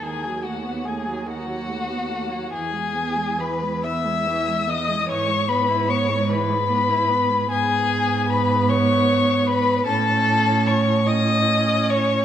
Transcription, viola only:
X:1
M:6/8
L:1/16
Q:3/8=49
K:E
V:1 name="Viola" clef=bass
D, F, A, B, A, F, D, F, A, B, A, F, | E, G, B, G, E, G, B, G, E, G, B, G, | E, G, B, E B, G, E, G, B, E B, G, | B,12 |
C6 C6 |]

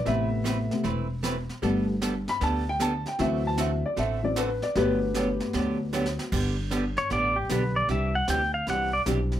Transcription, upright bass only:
X:1
M:4/4
L:1/8
Q:"Swing" 1/4=153
K:G
V:1 name="Upright bass" clef=bass
A,,,4 E,,,4 | G,,,4 D,,4 | D,,4 A,,,4 | G,,,4 D,,4 |
G,,,4 A,,,2 B,,,2 | C,,2 D,,2 C,,2 B,,,2 |]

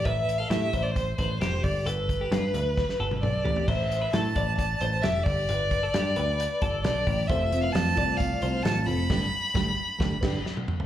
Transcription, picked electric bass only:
X:1
M:4/4
L:1/16
Q:1/4=133
K:Gmix
V:1 name="Picked electric bass" clef=bass
A,,,4 A,,2 A,,,4 A,,,2 F,,,2 G,,,2 | G,,,4 G,,2 D,,3 z G,,,2 B,,,2 A,,,2 | A,,,4 A,,2 A,,,4 A,,,2 F,,,2 G,,,2 | G,,,4 G,,2 D,,3 z G,,,2 B,,,2 A,,,2 |
F,,,4 F,,2 C,,4 C,,2 A,,,2 F,,,2 | G,,,2 z2 G,,,2 z2 G,,,2 G,,,2 z4 |]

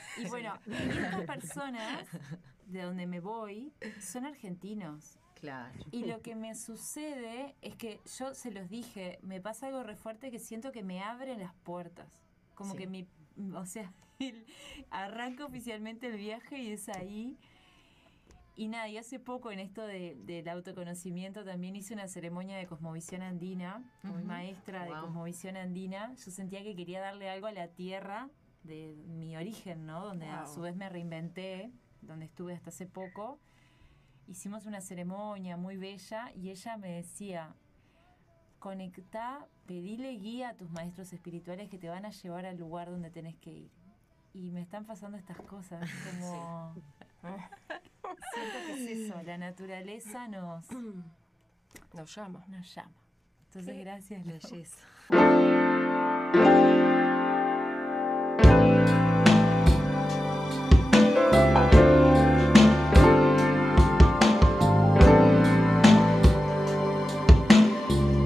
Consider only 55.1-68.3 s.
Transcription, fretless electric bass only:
X:1
M:4/4
L:1/16
Q:"Swing 16ths" 1/4=73
K:Am
V:1 name="Fretless electric bass" clef=bass
z16 | A,,,6 G,,,4- G,,, z3 ^C,,2 | D,,6 G,,,4- G,,, z3 ^G,,,2 | A,,,6 G,,,4- G,,, z3 ^C,,2 |]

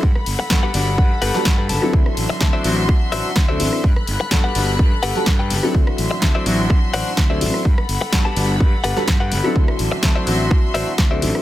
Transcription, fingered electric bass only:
X:1
M:4/4
L:1/8
Q:"Swing 16ths" 1/4=126
K:Dmix
V:1 name="Fingered electric bass" clef=bass
G,, G,,, G,, G,,, G,, G,,, G,, G,,, | D,, A,,, D,, A,,, D,, A,,, D,, A,,, | G,, G,,, G,, G,,, G,, G,,, G,, G,,, | D,, A,,, D,, A,,, D,, A,,, D,, A,,, |
G,, G,,, G,, G,,, G,, G,,, G,, G,,, | D,, A,,, D,, A,,, D,, A,,, D,, A,,, |]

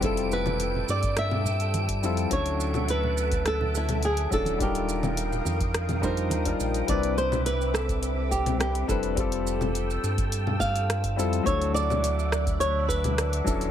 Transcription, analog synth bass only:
X:1
M:4/4
L:1/8
Q:1/4=105
K:C
V:1 name="Analog synth bass" clef=bass
F,,,3 G,,4 F,, | D,,6- D,, _E,,,- | _E,,,3 F,,3 _E,, _B,,, | C,,6- C,, F,,,- |
F,,,3 G,,4 F,, | D,,6- D,, _E,,, |]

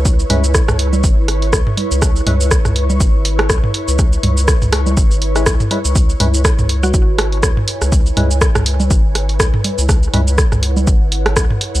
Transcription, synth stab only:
X:1
M:4/4
L:1/16
Q:"Swing 16ths" 1/4=122
K:C#m
V:1 name="Synth stab"
z2 [G,CEB] z12 z | z2 [G,CEB] z12 z | z8 z3 [G,CEB] z2 [G,CEB] z | z2 [G,CEB] z12 z |
z2 [G,CEB] z12 z | z2 [G,CEB] z12 z |]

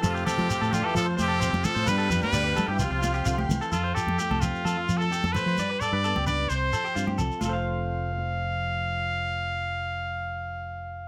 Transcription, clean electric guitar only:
X:1
M:4/4
L:1/16
Q:1/4=130
K:F
V:1 name="Clean electric guitar"
A G A2 G A G A2 c c A c z2 c | =B A B2 d B A G2 F F G F G2 A | A c A2 G A G2 A F2 A G A c c | d =B A B A G B2 c2 A G F G A2 |
[FAcf]16- | [FAcf]16 |]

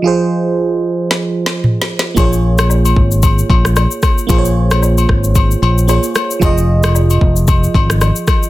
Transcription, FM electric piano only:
X:1
M:4/4
L:1/8
Q:"Swing 16ths" 1/4=113
K:Bbm
V:1 name="FM electric piano"
[F,FAc]8 | [B,FAd]8 | [B,FAcd]6 [B,FAd]2 | [F,FAe]8 |]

